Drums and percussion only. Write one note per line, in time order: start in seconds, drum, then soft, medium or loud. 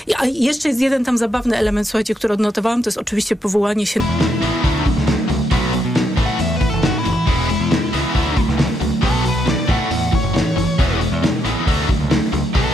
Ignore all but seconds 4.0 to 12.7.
4.20 snare loud
4.20 open hi-hat medium
4.42 open hi-hat medium
4.64 kick medium
4.64 open hi-hat medium
4.86 kick medium
4.86 open hi-hat medium
4.98 snare soft
5.07 snare loud
5.07 open hi-hat medium
5.29 open hi-hat medium
5.51 kick loud
5.51 open hi-hat medium
5.73 open hi-hat medium
5.95 snare loud
5.95 open hi-hat medium
6.17 kick loud
6.17 open hi-hat medium
6.39 open hi-hat medium
6.61 kick medium
6.61 open hi-hat medium
6.83 snare loud
6.83 open hi-hat medium
7.05 open hi-hat medium
7.27 kick loud
7.27 open hi-hat medium
7.49 open hi-hat medium
7.71 snare medium
7.71 open hi-hat medium
7.93 open hi-hat medium
8.15 kick medium
8.15 open hi-hat medium
8.37 kick medium
8.37 open hi-hat medium
8.49 snare soft
8.59 snare loud
8.59 open hi-hat medium
8.81 open hi-hat medium
9.03 kick loud
9.03 open hi-hat medium
9.26 open hi-hat medium
9.47 snare medium
9.47 open hi-hat medium
9.69 kick loud
9.69 open hi-hat medium
9.91 open hi-hat medium
10.13 kick medium
10.13 open hi-hat medium
10.36 snare loud
10.36 open hi-hat medium
10.58 open hi-hat medium
10.79 kick loud
10.79 open hi-hat medium
11.01 open hi-hat medium
11.24 snare loud
11.24 open hi-hat medium
11.45 open hi-hat medium
11.67 kick medium
11.67 open hi-hat medium
11.89 kick medium
11.89 open hi-hat medium
12.11 snare loud
12.11 open hi-hat medium
12.33 open hi-hat soft
12.55 kick loud
12.55 open hi-hat medium